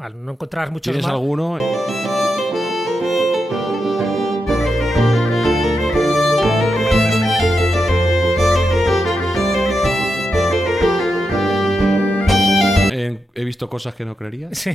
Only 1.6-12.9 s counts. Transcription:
Already playing: C3 G3 C4 E4 G4 C5
1.72 G3 C4 E4 G4 D5
1.87 G3 C4 E4 G4 E5
2.03 C3 G3 C4 E4 G4 D5
2.21 G3 C4 E4 G4
2.35 G3 C4 E4 G4 C5
2.51 F3 C4 F4 A4
2.69 F3 C4 F4 A4
2.85 F3 C4 F4 A4 A#4
3.00 F3 C4 F4 A4 C5
3.18 F3 C4 F4 A4
3.34 F3 C4 F4 A4
3.49 G2 D3 G3 A#3 D4 G4
3.68 G3 A#3 D4 G4
3.74 G4 A4
3.83 G3 A#3 D4 G4
3.98 G2 D3 G3 A#3 D4 F4 G4
4.04 G4
4.15 G3 A#3 D4 G4
4.31 G3 A#3 D4 G4
4.47 A#1 A#2 D3 F3 C4 D4 A#4 D5
4.60 F3 E5
4.65 C4 D4 A#4 C5
4.79 F3 C4 D4 A#4
4.92 A#2 D3 G4 C5
4.96 F3 C4 D4 G4 A#4
5.13 F3 C4 D4 F4 A#4
5.26 F3 C4 F4 G4
5.30 D4 F4 A#4
5.44 D2 D3 F3 D4 F4 A4
5.62 F3 D4 F4 A4 A#4
5.78 F3 D4 F4 A4 C5
5.90 D3 E5
5.94 D3 F3 D4 F4 A4 D5
6.12 F3 D4 F4 A4
6.28 F3 D4 F4 A4
6.38 A1 G4
6.42 A2 E3 A3 C4 E4 A4
6.60 A3 C4 E4 A4 A#4
6.73 A3 C5 D5
6.78 C4 E4 A4
6.87 G5
6.91 A2 E3 A3 C4 E4 A4 E5
7.06 G5
7.10 A3 C4 E4 A4 E5
7.22 A3 G5 A5
7.26 C4 E4 A4
7.35 F1 F5 A5
7.40 F3 C4 F4 A4 F5
7.58 F3 C4 F4 A4 E5
7.73 F3 C4 F4 A4 D5
7.88 F2 F3 C4 F4 A4 C5
8.07 F3 C4 F4 A4
8.22 F3 C4 F4 A4
8.37 F1 F3 C4 F4 A4 D5
8.51 E5
8.55 F3 C4 A4 C5
8.63 D5
8.67 F3 A#4 C5
8.72 C4 F4 A4 A#4
8.86 F2 F3 C4 F4 G4 A4
9.04 F3 C4 F4 A4
9.17 F3 C4 F4 G4
9.22 A4
9.34 C2 C3 G3 C4 E4 G4 D5
9.53 G3 C4 E4 G4 C5
9.66 G3 C4 D5 E5
9.70 E4 G4 D5
9.83 C3 G3 C4 E4 G4 E5
10.00 G3 C4 E4 G4
10.16 G3 C4 E4 G4
10.32 F2 F3 C4 F4 A4 D5
10.50 F3 C4 F4 A4 C5
10.65 F3 C4 F4 A4 A#4
10.77 F3 C4 C5
10.81 F4 G4 A4
10.99 F3 C4 F4 A4
11.15 F3 C4 F4 A4
11.29 G2 D3 G3 A#3 D4 G4
11.48 G3 A#3 D4 G4
11.63 G3 A#3 D4 G4
11.78 G2 D3 G3 A#3 D4 G4
11.97 G3 A#3 D4 G4
12.13 G3 A#3 D4 G4
12.21 F5
12.27 G2 D3 G3 A#3 D4 G4 G5
12.37 G3 A#3 D4 G4
12.46 G3 A#3 D4 G4
12.60 G3 A#3 D4 G4 F5
12.75 G2 D3 G3 A#3 D4 G4 E5
12.84 A#3 D4 G4

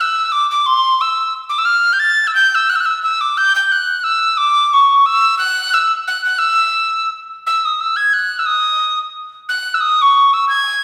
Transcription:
0.01 E6
0.32 D6
0.51 D6
0.66 C6
1.01 E6
1.49 D6
1.58 E6
1.65 F6
1.93 G6
1.99 A6
2.27 E6
2.34 G6
2.55 E6
2.69 F#6
2.76 E6
2.80 F#6
2.85 E6
3.03 E6
3.21 D6
3.37 G6
3.55 G6
3.71 F#6
4.04 E6
4.37 D6
4.73 C#6
5.06 E6
5.38 F#6
5.74 E6
6.07 F#6
6.25 F#6
6.38 E6
7.46 E6
7.65 D#6
7.80 E6
7.96 G#6
8.13 F#6
8.39 E6
8.46 D#6
9.49 F#6
9.74 E6
9.80 D#6
10.02 C#6
10.33 E6
10.49 G#6

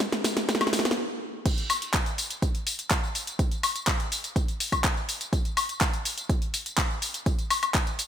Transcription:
0.00 kick, snare, closed hi-hat, tambourine
0.12 snare, closed hi-hat
0.24 snare, open hi-hat, tambourine
0.37 snare, closed hi-hat, tambourine
0.49 kick, snare, closed hi-hat, tambourine
0.55 snare
0.61 snare, closed hi-hat, high woodblock
0.67 snare
0.73 snare, open hi-hat, tambourine
0.79 snare
0.85 kick, snare, closed hi-hat, tambourine
0.91 snare
1.46 kick, closed hi-hat, tambourine, crash
1.58 closed hi-hat, tambourine
1.70 open hi-hat, tambourine, high woodblock
1.82 closed hi-hat, tambourine
1.94 kick, clap, closed hi-hat, tambourine
2.06 closed hi-hat, tambourine
2.18 open hi-hat, tambourine
2.31 closed hi-hat, tambourine
2.42 kick, closed hi-hat, tambourine
2.55 closed hi-hat, tambourine
2.67 open hi-hat, tambourine
2.79 closed hi-hat, tambourine
2.91 kick, clap, closed hi-hat, tambourine
3.04 tambourine
3.15 open hi-hat, tambourine
3.27 closed hi-hat, tambourine
3.39 kick, closed hi-hat, tambourine
3.51 closed hi-hat, tambourine
3.63 open hi-hat, tambourine, high woodblock
3.76 closed hi-hat, tambourine
3.87 kick, clap, closed hi-hat, tambourine
4.00 closed hi-hat, tambourine
4.12 open hi-hat, tambourine
4.24 closed hi-hat, tambourine
4.36 kick, closed hi-hat, tambourine
4.48 closed hi-hat, tambourine
4.60 open hi-hat, tambourine
4.72 kick, closed hi-hat, tambourine, high woodblock
4.84 kick, clap, closed hi-hat, tambourine
4.97 tambourine
5.09 open hi-hat, tambourine
5.21 closed hi-hat, tambourine
5.33 kick, closed hi-hat, tambourine
5.45 closed hi-hat, tambourine
5.57 open hi-hat, tambourine, high woodblock
5.69 closed hi-hat, tambourine
5.81 kick, clap, closed hi-hat, tambourine
5.93 closed hi-hat, tambourine
6.05 open hi-hat, tambourine
6.18 closed hi-hat, tambourine
6.29 kick, closed hi-hat, tambourine
6.42 closed hi-hat, tambourine
6.54 open hi-hat, tambourine
6.66 closed hi-hat, tambourine
6.78 kick, clap, closed hi-hat, tambourine
6.91 tambourine
7.02 open hi-hat, tambourine
7.14 closed hi-hat, tambourine
7.26 kick, closed hi-hat, tambourine
7.39 closed hi-hat, tambourine
7.50 open hi-hat, tambourine, high woodblock
7.63 closed hi-hat, tambourine, high woodblock
7.74 kick, clap, closed hi-hat, tambourine
7.87 closed hi-hat, tambourine
7.99 open hi-hat, tambourine

